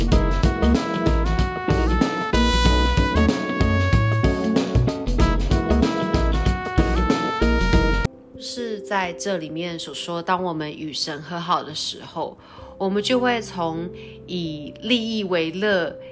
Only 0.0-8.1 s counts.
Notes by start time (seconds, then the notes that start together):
0.00 F1 A#3
0.07 F#4
0.12 F#1 E3 F#3 G#3 A#3 D#4 E4 G#4 A#4 D#5, kick, closed hi-hat
0.31 muted clean electric guitar stroke, snare, closed hi-hat
0.43 E3 G#3 A#3 E4 F#4, muted clean electric guitar stroke, kick, closed hi-hat
0.62 C#2 A#3 E4 G#4 A#4 D#5, closed hi-hat
0.75 E4, muted clean electric guitar stroke, snare, closed hi-hat
0.93 F#3, muted clean electric guitar stroke, closed hi-hat
1.06 A1 E4 G#4 A#4 D#5, muted clean electric guitar stroke, kick, snare, closed hi-hat
1.25 E3 F#4, muted clean electric guitar stroke, snare, closed hi-hat
1.37 F#3, muted clean electric guitar stroke, kick, closed hi-hat
1.56 muted clean electric guitar stroke
1.68 A#1 E3 F#3 A#3 D#4 E4 G#4 A#4 D#5, kick, open hi-hat
1.73 muted clean electric guitar stroke
1.87 A4, muted clean electric guitar stroke, closed hi-hat
1.92 F#3
2.01 muted clean electric guitar stroke, snare, closed hi-hat
2.21 muted clean electric guitar stroke, closed hi-hat
2.33 A#1 A#3 E4 G#4 A#4 B4 D#5, closed hi-hat
2.52 A#1 F#3, muted clean electric guitar stroke, closed hi-hat
2.65 B1 F#3 A3 B3 C#4 D#4 F#4 A4 D#5, kick, closed hi-hat
2.84 muted clean electric guitar stroke, snare, closed hi-hat
2.97 F#3 A3 C#4 D#4, muted clean electric guitar stroke, kick, closed hi-hat
3.15 D#2 A3 C#4 F#4 A4 C#5 D#5, closed hi-hat
3.28 C#5, muted clean electric guitar stroke, snare, closed hi-hat
3.49 B3, muted clean electric guitar stroke
3.60 F#2 A3 C#4 F#4 A4 D#5, kick, closed hi-hat
3.80 muted clean electric guitar stroke, snare, closed hi-hat
3.93 A2 F#3, muted clean electric guitar stroke, kick, closed hi-hat
4.12 muted clean electric guitar stroke, closed hi-hat
4.23 F#3 A3 C#4 F#4 A4 D#5, muted clean electric guitar stroke, kick, open hi-hat
4.43 A3, muted clean electric guitar stroke, closed hi-hat
4.56 B3, snare, closed hi-hat
4.75 B2, muted clean electric guitar stroke, kick, closed hi-hat
4.87 C#4 F#4 A4 D#5, muted clean electric guitar stroke, closed hi-hat
5.07 F1 B3, muted clean electric guitar stroke, closed hi-hat
5.18 F#1 E3 F#3 G#3 A#3 D#4 E4 G#4 A#4 D#5, kick, closed hi-hat
5.39 muted clean electric guitar stroke, snare, closed hi-hat
5.50 E3 G#3 A#3 E4 F#4, muted clean electric guitar stroke, kick, closed hi-hat
5.70 C#2 A#3 E4 G#4 A#4 D#5, closed hi-hat
5.82 E4, muted clean electric guitar stroke, snare, closed hi-hat
6.01 F#3, muted clean electric guitar stroke, closed hi-hat
6.14 A1 E4 G#4 A#4 D#5, muted clean electric guitar stroke, kick, snare, closed hi-hat
6.33 E3 F#4, muted clean electric guitar stroke, snare, closed hi-hat
6.46 F#3, muted clean electric guitar stroke, kick, closed hi-hat
6.65 muted clean electric guitar stroke, closed hi-hat
6.77 A#1 E3 F#3 A#3 D#4 E4 G#4 A#4 D#5, muted clean electric guitar stroke, kick, open hi-hat
6.96 F#3 A4, muted clean electric guitar stroke, closed hi-hat
7.10 muted clean electric guitar stroke, snare, closed hi-hat
7.29 muted clean electric guitar stroke
7.40 A#1 A#3 E4 G#4 A#4 D#5, closed hi-hat
7.60 F1 F#3, closed hi-hat
7.73 F#1 E3 F#3 G#3 A#3 D#4 E4 G#4 A#4 D#5, kick, closed hi-hat
7.92 muted clean electric guitar stroke, snare, closed hi-hat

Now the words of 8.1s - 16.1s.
是在这里面所说，当我们与神和好的时候，我们就会从以利益为乐、